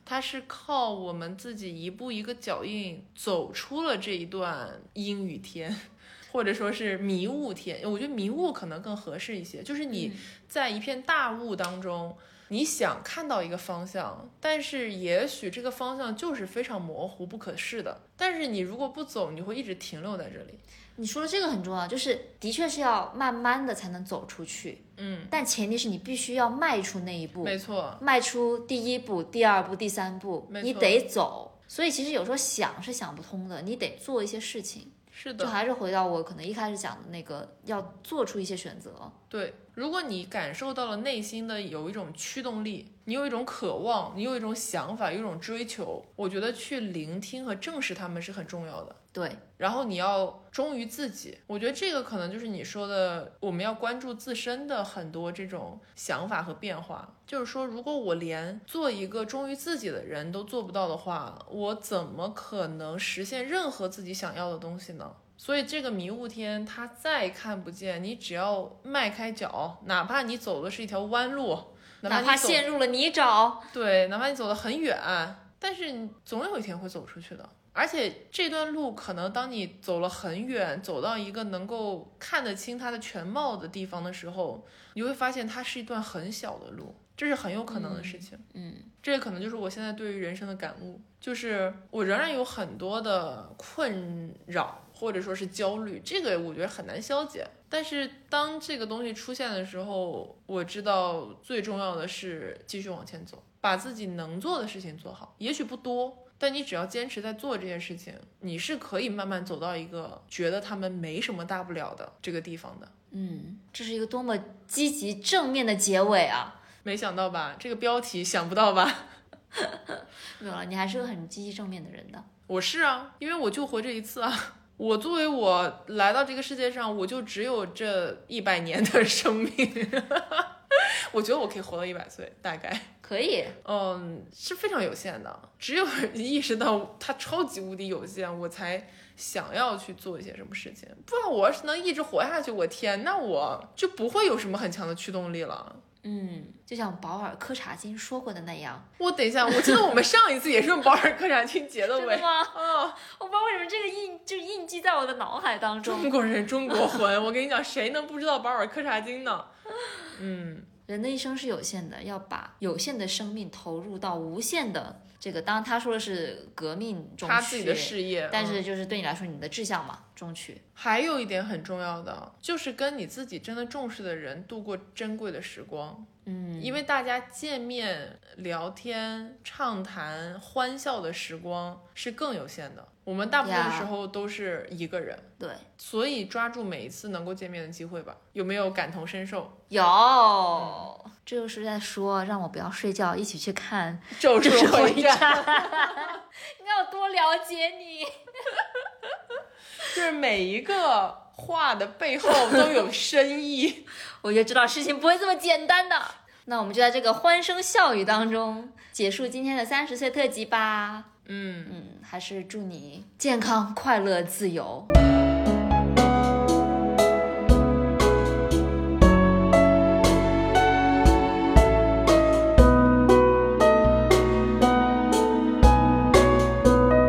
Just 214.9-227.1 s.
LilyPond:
<<
  \new Staff \with { instrumentName = "Grand piano" } { \time 4/4 \key cis \phrygian \tempo 4 = 59 e''8. gis''16 fis''4 e''4 b'8. r16 | cis''8 e''4 fis''4 e''8 dis''8. r16 | b'8 dis''4 fis''4 gis''8 cis''8. dis''16 | }
  \new Staff \with { instrumentName = "Upright piano" } { \time 4/4 \key cis \phrygian cis8 gis8 b8 e'8 gis'8 b8 gis'8 e'8 | fis8 cis'8 e'8 a'8 e'8 a'8 e'8 b8 | fis'8 a'8 fis'8 b8 a'8 b8 fis'8 b8 | }
  \new Staff \with { instrumentName = "String section" } { \time 4/4 \key cis \phrygian <cis gis b e'>1 | <fis cis' a'>2.~ <fis cis' a'>8 <a b dis'>8~ | <a b dis'>1 | }
  \new Staff \with { instrumentName = "Fretless electric bass" } { \clef bass \time 4/4 \key cis \phrygian cis,8. cis,4.~ cis,16 cis,8 b,,8 cis,8 | fis,,4 fis,,4. a,,4 b,,8~ | b,,8. b,,4.~ b,,16 b,,8 b,,8 b,,8 | }
  \new DrumStaff \with { instrumentName = "Drums" } \drummode { \time 4/4 <cymc bd>8 hh8 <hh ss>16 hh16 hh8 hh8 <hh bd>8 <hh ss>16 hh16 hh8 | <hh bd>8 hh8 <hh ss>8 hh8 <hh bd>8 <hh bd>8 <hh ss>16 hh16 <hh bd>8 | hh8 hh8 <hh ss>8 hh8 hh8 <hh bd>8 <hh ss>16 hh16 hh8 | }
>>